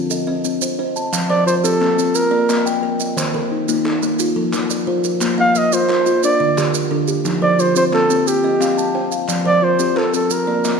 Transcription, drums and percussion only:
0.10 maracas medium
0.45 maracas medium
0.62 maracas medium
0.96 maracas medium
1.13 clap medium
1.13 maracas medium
1.31 clap soft
1.48 maracas medium
1.65 clap soft
1.65 maracas medium
1.82 clap medium
1.99 maracas medium
2.15 maracas medium
2.49 clap medium
2.49 maracas medium
2.66 clap soft
2.66 maracas medium
3.00 maracas medium
3.18 clap medium
3.18 maracas medium
3.34 clap soft
3.69 clap soft
3.69 maracas medium
3.86 clap medium
4.03 maracas medium
4.19 maracas medium
4.53 clap medium
4.53 maracas medium
4.70 clap soft
4.70 maracas medium
5.04 maracas medium
5.21 clap medium
5.21 maracas medium
5.39 clap soft
5.55 maracas medium
5.72 clap soft
5.72 maracas medium
5.89 clap medium
6.06 maracas medium
6.23 maracas medium
6.58 clap medium
6.58 maracas medium
6.74 clap soft
6.74 maracas medium
7.08 maracas medium
7.25 clap medium
7.25 maracas medium
7.59 maracas medium
7.76 maracas medium
7.93 clap soft
8.10 maracas medium
8.28 maracas medium
8.61 clap medium
8.61 maracas medium
8.78 clap soft
8.78 maracas medium
8.95 clap soft
9.12 maracas medium
9.28 clap medium
9.28 maracas medium
9.45 clap soft
9.79 clap soft
9.79 maracas medium
9.97 clap soft
10.14 maracas medium
10.30 maracas medium
10.64 clap medium
10.64 maracas medium

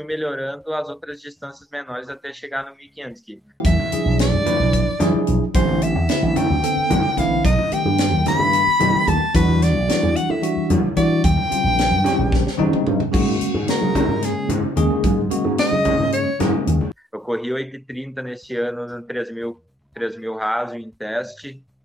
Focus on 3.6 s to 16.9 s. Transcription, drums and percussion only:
3.65 kick loud
3.65 closed hi-hat medium
3.65 high conga medium
3.79 low conga medium
3.92 closed hi-hat medium
3.92 low conga soft
4.19 snare loud
4.19 closed hi-hat medium
4.33 high conga medium
4.46 closed hi-hat medium
4.46 low conga medium
4.60 low conga soft
4.73 kick loud
4.73 closed hi-hat medium
4.87 low conga soft
5.00 snare soft
5.00 closed hi-hat medium
5.00 high conga medium
5.00 low conga loud
5.27 closed hi-hat soft
5.27 low conga soft
5.54 kick loud
5.54 closed hi-hat medium
5.54 high conga medium
5.68 low conga medium
5.82 closed hi-hat medium
6.09 snare medium
6.09 closed hi-hat medium
6.22 high conga medium
6.36 closed hi-hat medium
6.36 low conga loud
6.50 low conga soft
6.64 closed hi-hat medium
6.90 closed hi-hat medium
6.90 high conga medium
6.90 low conga loud
7.17 kick medium
7.17 snare soft
7.17 closed hi-hat medium
7.45 kick loud
7.45 closed hi-hat medium
7.45 high conga medium
7.59 low conga medium
7.72 closed hi-hat medium
7.98 snare loud
7.98 closed hi-hat medium
8.12 high conga medium
8.26 snare soft
8.26 closed hi-hat medium
8.26 low conga medium
8.40 low conga soft
8.53 closed hi-hat medium
8.80 closed hi-hat medium
8.80 high conga medium
8.80 low conga loud
9.07 kick medium
9.07 closed hi-hat medium
9.35 kick loud
9.35 closed hi-hat medium
9.35 high conga medium
9.48 low conga medium
9.62 snare soft
9.62 closed hi-hat medium
9.89 snare loud
9.89 closed hi-hat medium
10.03 high conga medium
10.16 closed hi-hat medium
10.30 low conga soft
10.43 closed hi-hat medium
10.70 closed hi-hat medium
10.70 high conga loud
10.70 low conga medium
10.97 kick medium
10.97 closed hi-hat medium
11.24 kick loud
11.24 closed hi-hat medium
11.24 high conga medium
11.37 low conga medium
11.52 closed hi-hat medium
11.79 snare loud
11.79 closed hi-hat medium
11.91 high conga medium
12.04 snare soft
12.04 closed hi-hat soft
12.04 low conga medium
12.32 kick loud
12.32 snare medium
12.47 snare medium
12.59 high conga medium
12.59 low conga medium
12.73 mid tom medium
12.73 low conga soft
12.87 mid tom medium
13.00 floor tom medium
13.13 kick loud
13.13 crash loud
13.13 high conga medium
13.41 closed hi-hat medium
13.55 low conga medium
13.68 snare loud
13.68 closed hi-hat medium
13.81 high conga medium
13.81 low conga soft
13.95 kick medium
13.95 closed hi-hat medium
13.95 low conga medium
14.22 snare soft
14.22 closed hi-hat medium
14.49 closed hi-hat medium
14.49 low conga loud
14.64 low conga soft
14.77 closed hi-hat soft
14.90 low conga medium
15.04 kick loud
15.04 closed hi-hat medium
15.04 high conga medium
15.31 closed hi-hat medium
15.44 low conga medium
15.58 snare loud
15.58 closed hi-hat medium
15.72 high conga medium
15.72 low conga soft
15.85 kick medium
15.85 closed hi-hat soft
15.85 low conga loud
16.12 closed hi-hat medium
16.40 snare soft
16.40 closed hi-hat medium
16.40 high conga loud
16.40 low conga loud
16.54 low conga soft
16.67 closed hi-hat medium
16.81 low conga medium

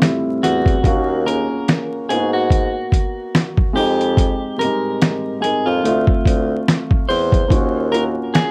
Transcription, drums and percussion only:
0.02 snare loud
0.02 closed hi-hat medium
0.43 snare soft
0.43 closed hi-hat medium
0.66 kick medium
0.66 closed hi-hat soft
0.84 kick loud
0.84 closed hi-hat medium
1.28 closed hi-hat medium
1.68 snare loud
1.68 closed hi-hat medium
2.10 closed hi-hat medium
2.50 kick medium
2.50 closed hi-hat medium
2.92 kick medium
2.92 closed hi-hat medium
3.35 snare loud
3.35 closed hi-hat medium
3.57 kick medium
3.77 open hi-hat soft
4.01 closed hi-hat soft
4.17 kick medium
4.17 closed hi-hat medium
4.61 closed hi-hat medium
5.02 snare loud
5.02 closed hi-hat medium
5.44 closed hi-hat medium
5.85 closed hi-hat medium
6.07 kick medium
6.25 kick medium
6.25 closed hi-hat medium
6.68 snare loud
6.68 closed hi-hat medium
6.91 kick medium
7.10 open hi-hat soft
7.32 kick medium
7.32 closed hi-hat soft
7.50 kick loud
7.50 closed hi-hat medium
7.94 closed hi-hat medium
8.35 snare loud
8.35 closed hi-hat medium

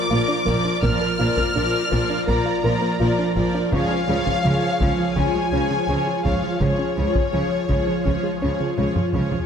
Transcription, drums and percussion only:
0.47 taiko medium
0.83 taiko medium
1.37 taiko medium
1.92 taiko medium
2.28 taiko medium
3.36 taiko medium
3.72 taiko medium
4.27 taiko medium
4.81 taiko medium
5.17 taiko medium
6.25 taiko medium
6.61 taiko medium
7.15 taiko medium
7.70 taiko medium
8.06 taiko medium
8.78 taiko mid medium
8.96 taiko low-mid medium
9.14 taiko mid medium
9.32 taiko low medium

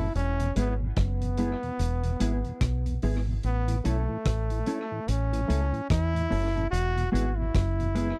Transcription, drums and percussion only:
0.15 closed hi-hat medium
0.39 closed hi-hat medium
0.56 closed hi-hat medium
0.96 kick loud
0.96 cross-stick loud
0.96 closed hi-hat medium
1.21 closed hi-hat medium
1.37 closed hi-hat medium
1.63 closed hi-hat soft
1.79 closed hi-hat medium
2.03 closed hi-hat soft
2.20 closed hi-hat medium
2.44 closed hi-hat soft
2.61 kick loud
2.61 cross-stick loud
2.61 closed hi-hat loud
2.86 closed hi-hat medium
3.02 open hi-hat medium
3.43 closed hi-hat medium
3.68 closed hi-hat medium
3.85 closed hi-hat medium
4.25 kick loud
4.25 cross-stick loud
4.25 closed hi-hat medium
4.50 closed hi-hat medium
4.66 closed hi-hat medium
5.08 closed hi-hat medium
5.33 closed hi-hat soft
5.50 closed hi-hat medium
5.74 closed hi-hat soft
5.90 kick loud
5.90 cross-stick loud
5.90 closed hi-hat loud
6.16 closed hi-hat medium
6.32 open hi-hat medium
6.57 closed hi-hat soft
6.73 closed hi-hat medium
6.97 closed hi-hat medium
7.15 closed hi-hat medium
7.54 kick loud
7.54 cross-stick loud
7.54 closed hi-hat medium
7.80 closed hi-hat medium
7.95 closed hi-hat medium

